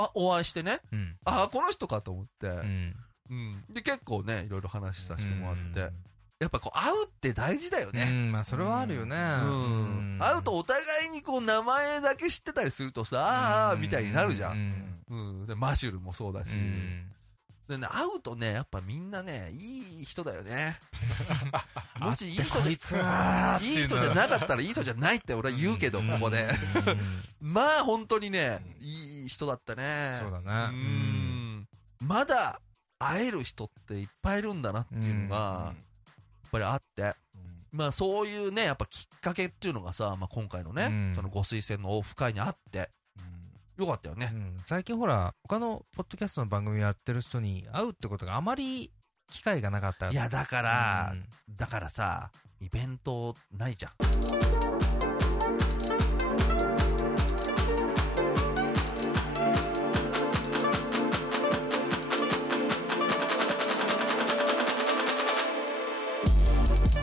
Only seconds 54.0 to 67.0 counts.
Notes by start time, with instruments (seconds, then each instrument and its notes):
Already playing: string section D3 A#3 F4 G4, grand piano G3 A#3 D4 F4 A4
54.02 supersaw synth A#3 D4 F4 G4 D5, kick, clap, closed hi-hat
54.13 closed hi-hat
54.22 closed hi-hat
54.26 closed hi-hat
54.29 digital synth lead D5, closed hi-hat
54.40 grand piano G3 A#3 D4 F4, kick, clap, closed hi-hat
54.44 grand piano A4
54.52 supersaw synth A#3 D4 F4 G4 D5, digital synth lead A#4
54.61 supersaw synth A#3 D4 F4 G4 D5, digital synth lead A#4, closed hi-hat
54.72 supersaw synth A#3 D4 F4 G4 D5
54.81 kick, clap, closed hi-hat
55.00 grand piano G3 A#3 D4 F4 A4, digital synth lead C5, closed hi-hat
55.19 grand piano G3 A#3 D4 F4 A4, supersaw synth A#3 D4 F4 G4 D5, kick, clap, closed hi-hat
55.40 supersaw synth A#3 D4 F4 G4 D5, digital synth lead A#4, closed hi-hat
55.60 supersaw synth D4 F4 G4 D5, kick, clap, closed hi-hat
55.71 closed hi-hat
55.80 closed hi-hat
55.84 closed hi-hat
55.87 digital synth lead A#4, closed hi-hat
56.00 kick, clap, closed hi-hat
56.10 supersaw synth A#3 D4 F4 G4 D5
56.19 supersaw synth A#3 D4 F4 G4 D5, digital synth lead C5, closed hi-hat
56.30 supersaw synth A#3 D4 F4 G4 D5
56.38 grand piano G3 A#3 D4 F4 A4, kick, clap, closed hi-hat
56.50 digital synth lead F5
56.58 grand piano G3 A#3 D4 F4 A#4, closed hi-hat
56.77 grand piano G3 A#3 D4 F4, supersaw synth A#3 D4 F4 G4 D5, string section A4, kick, clap, closed hi-hat
56.81 grand piano A4
56.98 supersaw synth A#3 D4 F4 G4 D5, closed hi-hat
57.18 supersaw synth A#3 D4 F4 G4 D5, kick, clap, closed hi-hat
57.29 closed hi-hat
57.38 closed hi-hat
57.41 closed hi-hat
57.44 digital synth lead D5, closed hi-hat
57.55 grand piano G3 A#3 D4 F4, kick, clap, closed hi-hat
57.60 grand piano A4
57.68 supersaw synth A#3 D4 F4 G4 D5, digital synth lead A#4
57.77 supersaw synth A#3 D4 F4 G4 D5, digital synth lead A#4, closed hi-hat
57.88 supersaw synth A#3 D4 F4 G4 D5
57.97 kick, clap, closed hi-hat
58.16 grand piano G3 A#3 D4 F4 A4, digital synth lead C5, closed hi-hat
58.34 grand piano G3 A#3 D4 F4, supersaw synth A#3, digital synth lead D5, kick, clap, closed hi-hat
58.39 grand piano A4
58.56 supersaw synth A#3 D4 F4 G4 D5, digital synth lead G5, closed hi-hat
58.76 supersaw synth D4, kick, clap, closed hi-hat
58.87 closed hi-hat
58.96 closed hi-hat
58.99 closed hi-hat
59.02 closed hi-hat
59.16 kick, clap, closed hi-hat
59.26 supersaw synth A#3 D4 F4 G4 D5
59.35 supersaw synth A#3 D4 F4 G4 D5, digital synth lead F5, closed hi-hat
59.46 supersaw synth A#3 D4 F4 G4 D5
59.54 grand piano G3 A#3 D4 F4 A4, kick, clap, closed hi-hat
59.75 closed hi-hat
59.92 grand piano A#3 C4 D4 F4, supersaw synth A#3 D4 F4, string section C4, kick, clap, closed hi-hat, riser
59.97 grand piano A4
60.14 supersaw synth A#3 D4 F4 A4 C5, clap, closed hi-hat
60.34 supersaw synth A4 C5, kick, clap, closed hi-hat
60.44 closed hi-hat
60.54 clap, closed hi-hat
60.57 closed hi-hat
60.60 digital synth lead D5, closed hi-hat
60.71 grand piano A#3 C4 D4 F4, supersaw synth A#3 D4 F4 A4 C5, kick, clap, closed hi-hat
60.75 grand piano A4
60.93 supersaw synth A#3 D4 F4 A4 C5, clap, closed hi-hat
61.13 supersaw synth A#3 D4 F4 A4 C5, kick, clap, closed hi-hat
61.33 clap, closed hi-hat
61.43 digital synth lead D5
61.50 grand piano A#3 C4 D4 F4 A4, supersaw synth A#3 D4 F4 A4 C5, kick, clap, closed hi-hat
61.72 supersaw synth A#3 D4 F4 A4 C5, clap, closed hi-hat
61.92 supersaw synth A#3 D4 F4 A4 C5, kick, clap, closed hi-hat
62.02 closed hi-hat
62.12 clap, closed hi-hat
62.15 closed hi-hat
62.18 digital synth lead D5, closed hi-hat
62.29 grand piano A#3 C4 D4 F4 A4, supersaw synth A#3 D4 F4 A4 C5, kick, clap, closed hi-hat
62.51 supersaw synth A#3 D4 F4 A4 C5, clap, closed hi-hat
62.71 supersaw synth A#3 D4 F4 A4 C5, kick, clap, closed hi-hat
62.90 clap, closed hi-hat
63.01 digital synth lead D5
63.08 string section E3 A#3 G4, grand piano A#3 C4 D4 E4 A4, supersaw synth A#3 D4 E4 A4 C5, digital synth lead D5, kick, clap, closed hi-hat
63.21 clap
63.30 supersaw synth A#3 D4 E4 A4 C5, clap, closed hi-hat
63.40 clap
63.48 grand piano A#3 C4 D4 E4 A4, supersaw synth A#3 D4 E4 A4 C5, digital synth lead D5, kick, clap, closed hi-hat
63.60 clap, closed hi-hat
63.69 supersaw synth A#3 D4 E4 A4 C5, clap, closed hi-hat
63.73 closed hi-hat
63.76 clap, closed hi-hat
63.87 grand piano A#3 C4 D4 E4 A4, supersaw synth A#3 D4 E4 A4, digital synth lead D5, kick, clap, closed hi-hat
64.00 clap
64.09 supersaw synth A#3 D4 E4 A4 C5, clap, closed hi-hat
64.19 clap
64.27 grand piano A#3 C4 D4 E4, supersaw synth A#3 E4 A4 C5, digital synth lead D5, kick, clap, closed hi-hat
64.31 grand piano A4
64.39 clap
64.48 supersaw synth A#3 D4 E4 A4 C5, clap, closed hi-hat
64.59 clap
64.66 grand piano A#3 C4 D4 E4, supersaw synth A#3 D4 E4 A4 C5, digital synth lead D5, kick, clap, closed hi-hat
64.70 grand piano A4
64.78 clap
64.86 grand piano A#3 C4 D4 E4, supersaw synth A#3 D4 E4 A4 C5, digital synth lead D5, clap, closed hi-hat
64.90 grand piano A4
64.98 clap
65.05 grand piano A#3 C4 D4 E4, supersaw synth A#3 D4 E4 A4 C5, digital synth lead D5, kick, clap, closed hi-hat
65.10 grand piano A4
65.18 clap, closed hi-hat
65.25 grand piano A#3 C4 D4 E4 A4, supersaw synth A#3 D4 E4 A4 C5, digital synth lead D5, clap, closed hi-hat
65.31 closed hi-hat
65.34 clap, closed hi-hat
65.47 supersaw synth A#3 D4 E4 A4 C5
65.67 supersaw synth A#3 D4 E4 A4 C5
65.87 supersaw synth A#3 D4 E4 A4 C5
66.07 supersaw synth A#3 D4 E4 A4 C5
66.26 sub bass G1, string section D3 G3 A#3 F4, supersaw synth A#3 D4, kick, closed hi-hat, crash
66.46 sub bass G1, supersaw synth A#3 D4 F4 G4 D5, closed hi-hat
66.66 sub bass G1, supersaw synth A#3 D4 F4 G4 D5, closed hi-hat
66.76 closed hi-hat
66.85 kick, closed hi-hat
66.89 closed hi-hat
66.92 digital synth lead D5, closed hi-hat